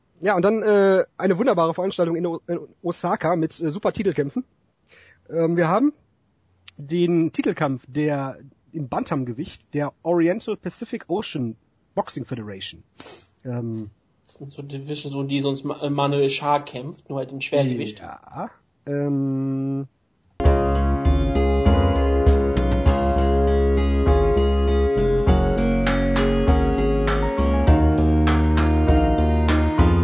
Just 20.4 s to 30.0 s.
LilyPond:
<<
  \new Staff \with { instrumentName = "Grand piano" } { \time 4/4 \key des \mixolydian \tempo 4 = 100 << { r1 | r1 | r2. r16 bes''16 des'''16 aes''16~ | aes''16 r2. r8. | } \\ { <des' f' aes' ees''>4. r8 <des' f' aes' bes' ces''>4. r8 | <des' f' aes' f''>4. r8 <des' f' aes' f''>4. r8 | <des' aes' bes' ges''>4. r8 <des' aes' bes' ges''>4. r8 | <ees' ges' bes' f''>4. r8 <ees' ges' bes' f''>4. <ces' f' aes' f''>8 | } >> }
  \new Staff \with { instrumentName = "Steel-string acoustic guitar" } { \time 4/4 \key des \mixolydian <des aes des' f' aes'>8 des'8 f'8 aes'8 aes8 f'8 des'8 f'8 | des8 aes8 des'8 aes'8 des'8 aes'8 des'8 aes8 | ges8 bes8 des'8 aes'8 des'8 aes'8 des'8 bes8 | ees8 bes8 ees'8 f'8 ees'8 f'8 ees'8 f8 | }
  \new Staff \with { instrumentName = "Analog synth bass" } { \clef bass \time 4/4 \key des \mixolydian des,4 aes,,8 des,8 f,8 des,8 des,8 ces,8 | des,8 des,4. aes,,8 des,4 f,,8 | ges,,8 ges,,4. aes,,8 aes,,4 des,8 | ees,8 ees,4. bes,,8 ees,4 f,8 | }
  \new DrumStaff \with { instrumentName = "Drums" } \drummode { \time 4/4 bd4 bd4 bd4 <bd sn>8 toml16 tomfh16 | <cymc bd>4 r4 bd4 r4 | bd4 hc8 hc8 bd4 hc4 | bd4 hc8 hc8 bd4 hc8 bd8 | }
>>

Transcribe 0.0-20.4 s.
Ja, und dann äh, eine wunderbare Veranstaltung in, o in Osaka mit äh, super Titelkämpfen. Ähm, wir haben den Titelkampf der im Bantamgewicht der Oriental Pacific Ocean Boxing Federation. Ähm, Das sind so Division, so die sonst äh, Manuel Schar kämpft, nur halt im Schwergewicht. Ja. Ähm,